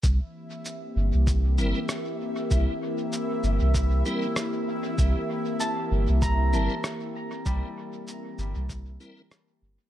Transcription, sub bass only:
X:1
M:4/4
L:1/16
Q:"Swing 16ths" 1/4=97
K:Cmix
V:1 name="Sub bass" clef=bass
C,, z4 z G,,, C,,3 G,,, z4 z | C,, z4 z G,,, C,,3 z6 | C,, z4 z G,,, C,,3 G,,, z4 z | C,, z4 z G,,, C,,3 z4 G,,, z |]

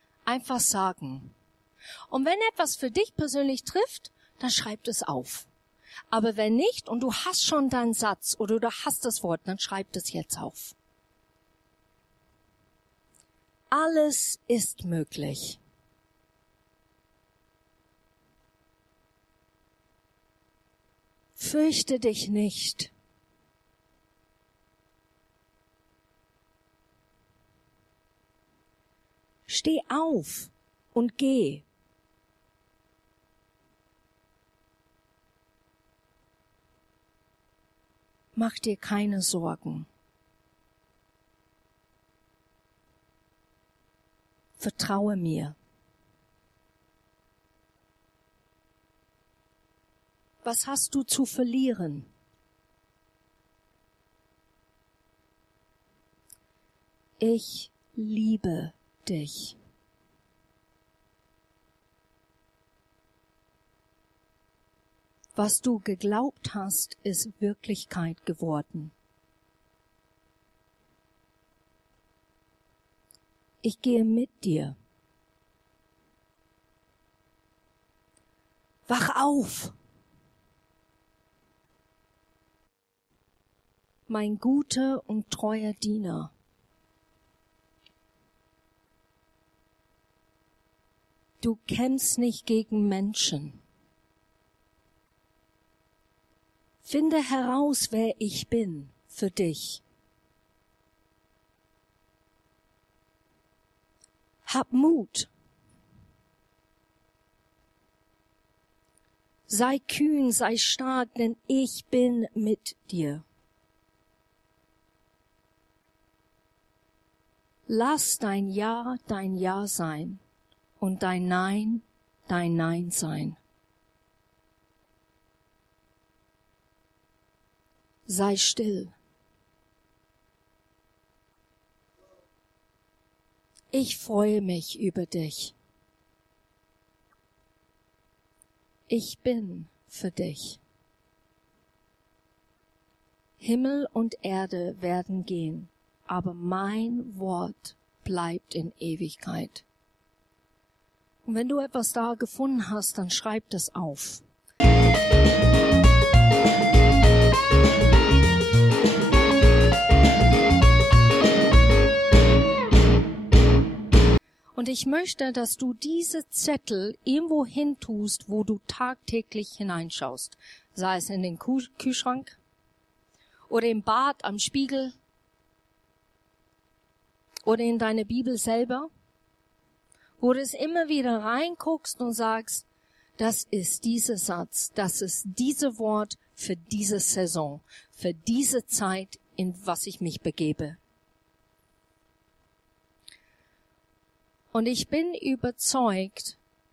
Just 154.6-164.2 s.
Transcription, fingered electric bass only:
X:1
M:4/4
L:1/16
Q:"Swing 16ths" 1/4=100
K:Bbm
V:1 name="Fingered electric bass" clef=bass
B,,,2 z D,, z B,,, z F,, B,,, z B,, z3 B,,, A,,, | B,,,2 z D,, z B,,, z D,, F,, z B,, z4 z | B,,,2 z D,, z B,,, z F,, B,,, z B,, z3 B,,, A,,, | z2 B,,,2 z2 B,,,2 z2 B,,,2 z2 B,,,2 |]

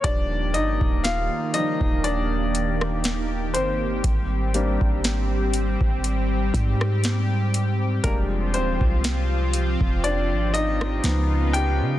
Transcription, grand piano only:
X:1
M:4/4
L:1/8
Q:"Swing 16ths" 1/4=60
K:Eb
V:1 name="Grand piano"
d [Ee] [Ff] [Ee] [Dd]3 [Cc]- | [Cc]6- [Cc] z | [B,B] [Cc]3 [Dd] [Ee]2 [Gg] |]
V:2 name="Grand piano"
[F,G,D] z2 [F,G,d] z4 | z [G,B,CD]3 z4 | [G,A,D]3 z3 [F,_CE]2 |]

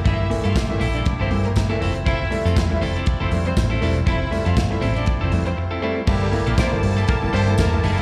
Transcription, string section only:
X:1
M:4/4
L:1/16
Q:"Swing 16ths" 1/4=120
K:Gdor
V:1 name="String section"
[Ee]2 z [Ff] z [Ee] z [Dd] z [Cc] z [B,B] z4 | [Ee]2 z [Ff] z [Ee] z [Dd] z [Cc] z [Cc] z4 | [Ee]2 z [Ff] z [Ee] z [Dd] z [Cc] z [Cc] z4 | [Aa]16 |]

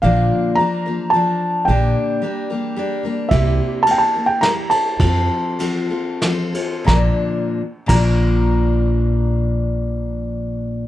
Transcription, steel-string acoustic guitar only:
X:1
M:3/4
L:1/8
Q:1/4=103
K:Bb
V:1 name="Steel-string acoustic guitar"
[B,,D,F,B,DB]2 [F,B,DB] [F,B,DB] [F,B,DB]2 | [B,,D,G,B,DB]2 [G,B,DB] [G,B,DB] [G,B,DB] [G,B,DB] | [C,G,B,=EB]2 [G,B,EB] [B,EB] [G,B,EB]2 | [F,CFA]2 [F,CFA] [CFA] [F,CFA] [CFA] |
[B,,D,F,B,DB] z2 [B,,D,F,B,DB]3- | [B,,D,F,B,DB]6 |]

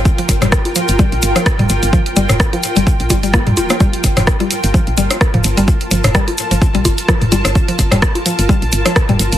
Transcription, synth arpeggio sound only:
X:1
M:4/4
L:1/16
Q:"Swing 16ths" 1/4=128
K:Gm
V:1 name="Synth arpeggio sound" clef=bass
z F, z G, z2 F, z G, z2 F, z G, z2 | F, z G, z2 F, z G, z2 G, G, B, G, z B, | G, z2 F, z G, z2 F, z G, z2 F, z G, | z2 F, z G, z2 F, z G, z2 F, z G, z |
z F, z G, z2 F, z G, z2 F, z G, z2 |]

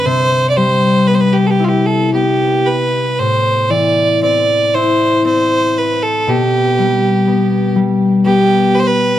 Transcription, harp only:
X:1
M:3/4
L:1/8
Q:1/4=59
K:C
V:1 name="Harp"
C, G, B, E B,2 | A,, E, C E C2 | B,, G, B, G, B,2 |]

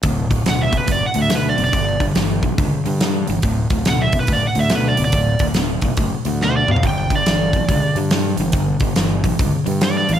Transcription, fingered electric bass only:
X:1
M:4/4
L:1/16
Q:"Swing" 1/4=141
K:D
V:1 name="Fingered electric bass" clef=bass
D,,,2 D,,,2 D,,,2 F,,, z F,,, z D,,4 F,,,2 | G,,,2 G,,,2 G,,,2 B,,, z C,, z G,,4 G,,,2 | D,,,2 D,,,2 D,,,2 F,,, z F,,, z D,,4 D,,,2- | D,,,2 D,,,2 D,,,2 F,,, z F,,, z D,,4 D,,,2 |
G,,,2 G,,,2 G,,,2 B,,, z C,, z G,,4 G,,,2- | G,,,2 G,,,2 G,,,2 B,,, z C,, z G,,4 A,,,2 |]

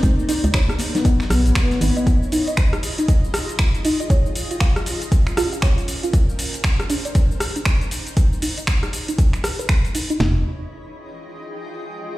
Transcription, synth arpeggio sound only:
X:1
M:4/4
L:1/16
Q:"Swing 16ths" 1/4=118
K:Fm
V:1 name="Synth arpeggio sound"
z2 E e d z2 E e z4 z E e | z2 E e c z2 E e z4 z E e | d z2 F f z4 z F f d z2 F | =d z4 z =D d c z2 D d z3 |
z2 E e d z2 E e z _c c z2 E E | E2 z12 z2 |]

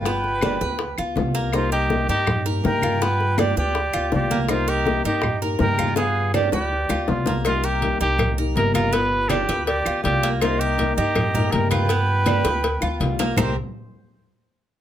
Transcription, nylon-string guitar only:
X:1
M:4/4
L:1/8
Q:1/4=162
K:Cm
V:1 name="Nylon-string guitar"
[G,=B,F]2 [G,B,F] [B,F] z [B,F] [G,B,F]2 | [C,G,B,EG]2 [C,G,B,EG] [B,EG] z [B,EG] [C,G,B,EG]2 | [G,=B,F]2 [G,B,F] [B,F] z [B,F] [G,B,F]2 | [C,G,B,EG]2 [C,G,B,EG] [B,EG] z [B,EG] [C,G,B,EG]2 |
[G,=B,F]2 [G,B,F] [B,F] z [B,F] [G,B,F]2 | [C,G,B,EG]2 [C,G,B,EG] [B,EG] z [B,EG] [C,G,B,EG]2 | [G,=B,F]2 [G,B,F] [B,F] z [B,F] [G,B,F]2 | [C,G,B,EG]2 [C,G,B,EG] [EG] z [B,EG] [C,G,B,EG]2 |
[G,F]2 [G,=B,F] [B,F] z [B,F] [G,B,F]2 | [C,G,B,EG] z6 z |]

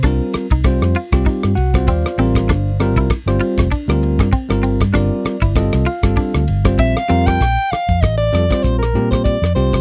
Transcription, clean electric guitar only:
X:1
M:4/4
L:1/16
Q:"Swing 16ths" 1/4=98
K:Bb
V:1 name="Clean electric guitar"
D2 z E2 z F2 E2 z2 C2 C2 | D2 z =E2 z F2 D2 z2 C2 C2 | D2 z =E2 z F2 D2 z2 C2 C2 | z16 |]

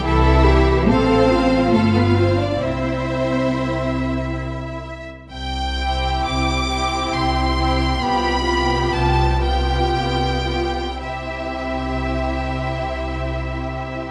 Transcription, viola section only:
X:1
M:3/4
L:1/8
Q:1/4=66
K:C
V:1 name="Viola section"
A G A F3 | E4- E z | z [CE]2 [CE]2 [CE] | [B,F] [B,F]2 [B,F]2 [B,F] |
[CE]6 |]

